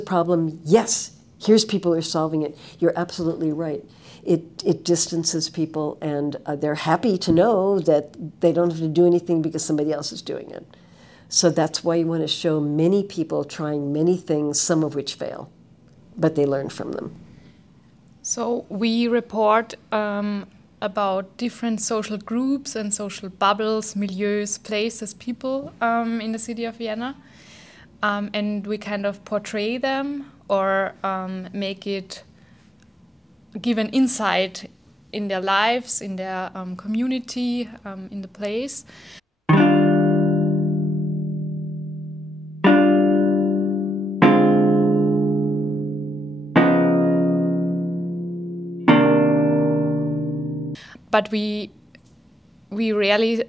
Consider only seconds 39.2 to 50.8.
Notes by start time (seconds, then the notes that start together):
39.49 D#3 G3
39.57 D4 F4
42.64 G3 D4 F4
44.22 D3 G#3 C4 F4
46.56 C#3 F3 B3 D#4
48.88 C3 D#3 A#3 D4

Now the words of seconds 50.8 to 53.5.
But we we rarely